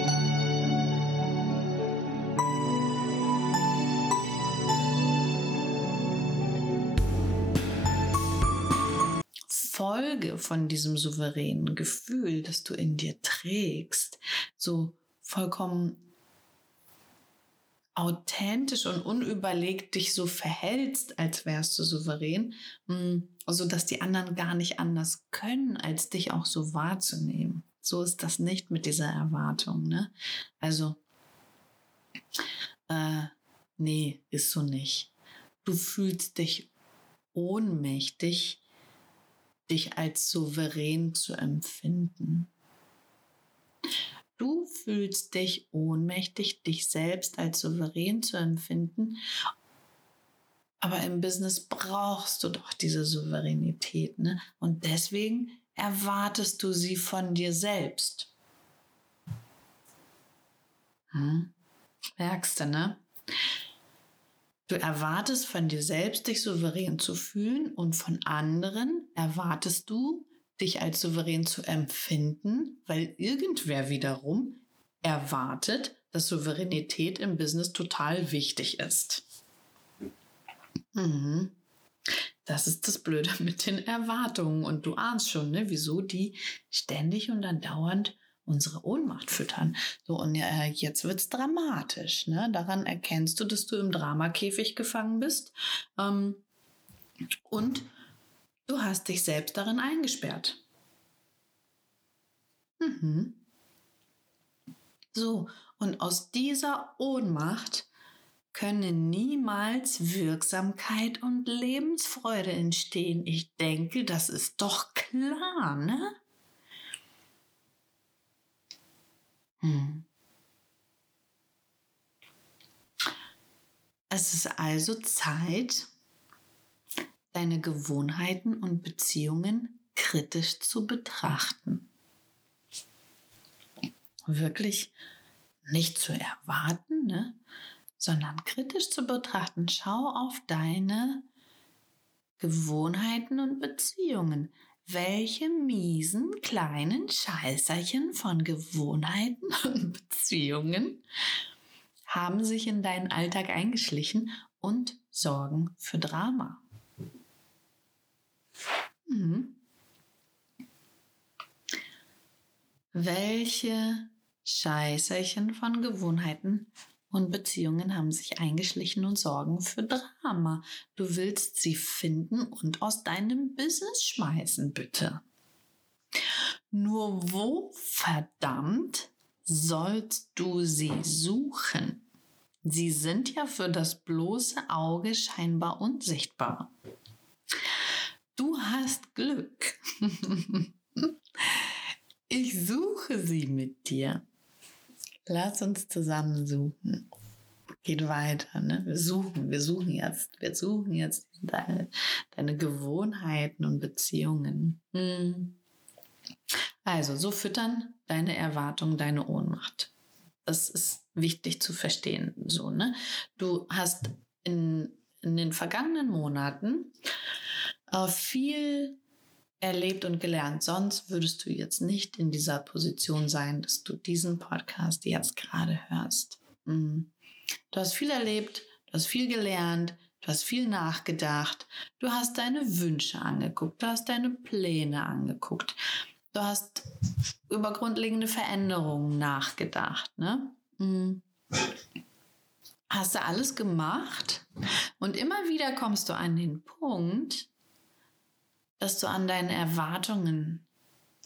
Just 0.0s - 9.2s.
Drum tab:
HH |--------|--------|--------|x-x-x-x-|
SD |--------|--------|--------|--o---o-|
BD |--------|--------|--------|o----o--|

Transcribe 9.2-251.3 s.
Folge von diesem souveränen Gefühl, das du in dir trägst, so vollkommen authentisch und unüberlegt dich so verhältst, als wärst du souverän, mm, so dass die anderen gar nicht anders können, als dich auch so wahrzunehmen. So ist das nicht mit dieser Erwartung. Ne? Also, äh, nee, ist so nicht. Du fühlst dich ohnmächtig, dich als souverän zu empfinden. Du fühlst dich ohnmächtig, dich selbst als souverän zu empfinden. Aber im Business brauchst du doch diese Souveränität. Ne? Und deswegen erwartest du sie von dir selbst. Hm? Merkst du, ne? Du erwartest von dir selbst, dich souverän zu fühlen und von anderen erwartest du, dich als souverän zu empfinden, weil irgendwer wiederum erwartet, dass Souveränität im Business total wichtig ist. Mhm. Das ist das Blöde mit den Erwartungen. Und du ahnst schon, ne, wieso die ständig und andauernd unsere Ohnmacht füttern. So, und äh, jetzt wird's dramatisch. Ne? Daran erkennst du, dass du im Dramakäfig gefangen bist. Ähm, und Du hast dich selbst darin eingesperrt. Mhm. So, und aus dieser Ohnmacht können niemals Wirksamkeit und Lebensfreude entstehen. Ich denke, das ist doch klar, ne? Hm. Es ist also Zeit, deine Gewohnheiten und Beziehungen kritisch zu betrachten. Wirklich nicht zu erwarten, ne? sondern kritisch zu betrachten. Schau auf deine Gewohnheiten und Beziehungen. Welche miesen kleinen Scheißerchen von Gewohnheiten und Beziehungen haben sich in deinen Alltag eingeschlichen und sorgen für Drama? Mhm. Welche Scheißerchen von Gewohnheiten und Beziehungen haben sich eingeschlichen und sorgen für Drama. Du willst sie finden und aus deinem Business schmeißen, bitte. Nur wo verdammt sollst du sie suchen? Sie sind ja für das bloße Auge scheinbar unsichtbar. Du hast Glück. ich suche sie mit dir. Lass uns zusammen suchen. Geht weiter, ne? Wir suchen, wir suchen jetzt, wir suchen jetzt deine, deine Gewohnheiten und Beziehungen. Hm. Also, so füttern deine Erwartungen deine Ohnmacht. Das ist wichtig zu verstehen, so, ne? Du hast in, in den vergangenen Monaten äh, viel erlebt und gelernt. Sonst würdest du jetzt nicht in dieser Position sein, dass du diesen Podcast jetzt gerade hörst. Mhm. Du hast viel erlebt, du hast viel gelernt, du hast viel nachgedacht, du hast deine Wünsche angeguckt, du hast deine Pläne angeguckt, du hast über grundlegende Veränderungen nachgedacht. Ne? Mhm. Hast du alles gemacht und immer wieder kommst du an den Punkt, dass du an deinen Erwartungen